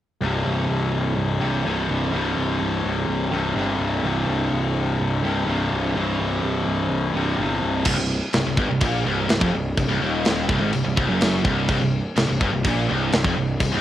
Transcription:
0.21 0.44 C1 medium
0.21 1.41 C2 medium
0.21 1.39 G2 medium
0.21 1.39 C3 medium
0.45 0.68 C1 medium
0.69 1.15 C1 medium
1.16 1.40 C1 medium
1.40 1.64 C1 medium
1.40 1.64 C2 medium
1.40 1.63 G2 medium
1.40 1.66 C3 medium
1.64 1.88 C1 medium
1.64 2.11 C2 medium
1.64 2.11 G2 medium
1.64 2.13 C3 medium
1.89 2.12 C1 medium
2.11 2.36 C1 medium
2.11 3.34 C2 medium
2.11 3.31 G2 medium
2.11 3.30 C3 loud
2.37 2.59 C1 medium
2.60 2.83 C1 medium
2.84 3.07 C1 medium
3.07 3.31 C1 medium
3.31 3.54 C1 medium
3.31 3.55 C2 medium
3.31 3.55 G2 medium
3.31 3.57 C3 medium
3.55 3.78 G1 medium
3.55 4.03 C2 medium
3.55 4.02 G2 medium
3.55 4.06 C3 medium
3.79 4.02 C1 medium
4.03 4.26 C1 medium
4.03 5.26 C2 medium
4.03 5.22 G2 medium
4.03 5.23 C3 loud
4.27 4.50 C1 medium
4.52 4.98 C1 medium
4.99 5.22 C1 medium
5.23 5.46 C1 medium
5.23 5.47 C2 medium
5.23 5.47 G2 medium
5.23 5.49 C3 medium
5.47 5.70 C1 medium
5.47 5.95 C2 medium
5.47 5.94 G2 medium
5.47 5.98 C3 medium
5.71 5.94 C1 medium
5.94 6.18 C1 medium
5.94 7.13 C2 medium
5.94 7.14 G2 medium
5.94 7.13 C3 loud
6.19 6.42 C1 medium
6.42 6.65 C1 medium
6.66 6.88 C1 medium
6.89 7.13 C1 medium
7.14 7.37 C1 medium
7.14 7.36 C2 medium
7.14 7.37 G2 medium
7.14 7.37 C3 medium
7.37 7.61 G1 medium
7.37 7.84 C2 medium
7.37 7.85 G2 medium
7.37 7.86 C3 medium
7.62 7.85 C1 medium
7.85 7.97 C1 loud
7.85 7.96 C2 loud
7.85 kick loud
7.85 crash loud
7.85 crash medium
7.97 8.20 C1 medium
7.97 8.17 C2 medium
8.33 8.45 C1 medium
8.33 8.45 C2 medium
8.33 snare loud
8.33 crash medium
8.46 8.56 C1 medium
8.46 8.57 C2 medium
8.57 8.68 G1 loud
8.57 8.69 G2 loud
8.57 kick loud
8.70 8.81 C1 medium
8.70 8.81 C2 medium
8.80 9.04 A#1 medium
8.80 9.05 A#2 loud
8.80 kick loud
8.80 crash medium
9.05 9.28 C1 medium
9.05 9.29 C2 medium
9.29 9.40 C1 medium
9.29 9.41 C2 medium
9.29 snare loud
9.29 crash medium
9.41 9.52 F1 loud
9.41 9.53 F2 loud
9.41 kick loud
9.52 9.75 C1 medium
9.52 9.73 C2 medium
9.77 9.88 C1 medium
9.77 9.87 C2 medium
9.77 kick medium
9.77 crash medium
9.88 10.00 C1 loud
9.88 10.00 C2 loud
10.01 10.46 D#1 loud
10.01 10.48 D#2 loud
10.25 snare loud
10.25 crash medium
10.48 10.60 C1 loud
10.48 10.60 C2 loud
10.48 kick loud
10.61 10.72 G#1 loud
10.61 10.72 G#2 medium
10.73 10.84 C1 medium
10.73 10.85 C2 medium
10.73 crash medium
10.86 10.96 C1 medium
10.86 10.96 C2 medium
10.97 11.08 C1 medium
10.97 11.08 C2 loud
10.97 kick loud
11.09 11.42 F#1 loud
11.09 11.44 F#2 loud
11.21 snare loud
11.21 crash medium
11.44 11.67 C1 loud
11.44 11.68 C2 loud
11.44 kick loud
11.69 11.80 C1 loud
11.69 11.79 C2 loud
11.69 kick loud
11.69 crash medium
11.80 12.04 C1 medium
11.80 11.99 C2 medium
12.16 12.28 C1 medium
12.16 12.27 C2 medium
12.16 snare loud
12.16 crash medium
12.28 12.40 C1 medium
12.28 12.40 C2 medium
12.41 12.52 G1 loud
12.41 12.52 G2 loud
12.41 kick loud
12.53 12.64 C1 medium
12.53 12.65 C2 medium
12.65 12.87 A#1 medium
12.65 12.88 A#2 loud
12.65 kick loud
12.65 crash medium
12.89 13.11 C1 loud
12.89 13.12 C2 loud
13.12 13.24 C1 medium
13.12 13.23 C2 medium
13.12 snare loud
13.12 crash medium
13.24 13.35 F1 loud
13.24 13.35 F2 loud
13.24 kick loud
13.36 13.59 C1 medium
13.36 13.55 C2 medium
13.60 13.71 C1 medium
13.60 13.70 C2 medium
13.60 kick medium
13.60 crash medium
13.72 13.81 C1 loud
13.72 13.81 C2 loud

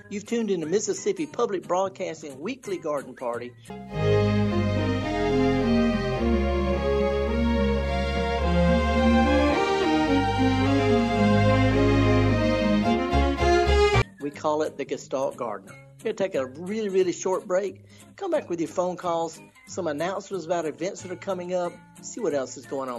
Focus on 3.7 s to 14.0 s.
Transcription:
3.93 4.46 G#1 soft
3.93 4.20 D#3 medium
3.93 4.46 G#4 medium
3.93 4.46 G#4 soft
3.93 4.50 C5 soft
3.93 4.46 D#5 soft
4.22 4.77 G#3 medium
4.50 5.07 G1 soft
4.50 4.58 F4 soft
4.50 4.79 C5 soft
4.50 5.05 D#5 soft
4.78 5.07 C4 medium
4.78 4.86 D#4 soft
4.78 5.07 A#4 soft
5.06 6.17 F1 soft
5.06 5.34 D#4 medium
5.06 5.62 G#4 soft
5.06 5.63 G#4 soft
5.06 6.18 C5 soft
5.06 5.63 F5 soft
5.35 5.63 C4 medium
5.63 5.91 A#3 medium
5.63 6.19 G4 soft
5.63 6.20 G4 soft
5.63 6.18 D#5 soft
5.92 6.00 G#3 medium
6.19 8.42 C#2 soft
6.19 6.33 A#3 medium
6.19 6.75 F4 soft
6.19 6.74 F4 medium
6.19 6.75 A#4 soft
6.19 7.28 C#5 soft
6.33 6.47 G#3 medium
6.47 6.75 G3 medium
6.75 7.03 F3 medium
6.75 7.29 G#4 medium
6.75 7.30 G#4 soft
6.75 7.29 C#5 soft
7.02 7.30 G#3 medium
7.30 7.58 A#3 medium
7.30 7.85 A#4 soft
7.30 7.85 C#5 soft
7.30 8.40 C#5 soft
7.58 7.85 G#3 medium
7.86 7.94 G3 medium
7.86 8.41 A#4 soft
7.86 8.41 A#4 medium
7.86 8.42 F5 soft
8.15 8.23 F3 medium
8.43 9.51 D2 medium
8.43 8.70 F3 medium
8.43 8.97 G#4 soft
8.43 9.54 C5 soft
8.43 9.54 C5 medium
8.43 8.98 F5 soft
8.70 9.25 A#3 medium
8.99 9.54 F4 soft
8.99 9.26 G5 soft
9.25 9.53 D4 medium
9.25 9.54 G#5 soft
9.53 10.08 D#2 soft
9.53 10.09 D#4 soft
9.53 9.81 G4 medium
9.53 10.61 A#4 medium
9.53 10.07 A#4 soft
9.53 10.08 G5 soft
9.81 10.08 D#4 medium
10.08 10.62 G1 soft
10.08 10.17 C#4 medium
10.08 10.63 A#4 soft
10.08 10.63 G5 medium
10.36 10.63 C4 medium
10.63 12.84 G#1 medium
10.63 10.78 C#4 medium
10.63 11.18 G#4 medium
10.63 11.76 G#4 medium
10.63 12.27 C5 medium
10.63 11.76 F5 soft
10.79 10.92 C4 medium
10.92 11.19 A#3 medium
11.18 11.47 G#3 medium
11.18 11.73 C5 medium
11.47 11.75 C4 medium
11.74 12.03 C#4 medium
11.74 12.31 F4 medium
11.74 12.29 G#4 medium
11.74 12.29 D#5 soft
12.03 12.30 C4 medium
12.30 12.58 A#3 medium
12.30 12.84 D#4 medium
12.30 12.85 D#4 medium
12.30 12.83 C5 medium
12.30 12.83 D#5 medium
12.58 12.85 G#3 medium
12.83 12.93 C#2 medium
12.83 12.90 A#3 medium
12.83 13.37 F4 medium
12.83 12.94 G#4 medium
12.83 12.94 C5 medium
12.83 12.92 F5 medium
12.98 13.11 C4 medium
13.12 13.21 C#2 medium
13.12 13.39 C#4 medium
13.12 13.21 G#4 soft
13.12 13.21 C5 soft
13.12 13.20 F5 medium
13.38 13.48 C#2 medium
13.38 13.66 F4 medium
13.38 13.94 G#4 medium
13.38 13.49 G#4 medium
13.38 13.48 C5 medium
13.38 13.46 F5 medium
13.65 13.75 C#2 medium
13.65 13.93 G#4 medium
13.65 13.76 G#4 soft
13.65 13.76 C5 soft
13.65 13.73 F5 medium
13.92 14.02 A#1 medium
13.92 14.02 G4 medium
13.92 14.02 G4 soft
13.92 14.02 A#4 medium
13.92 14.02 C#5 medium
13.92 14.00 F5 medium

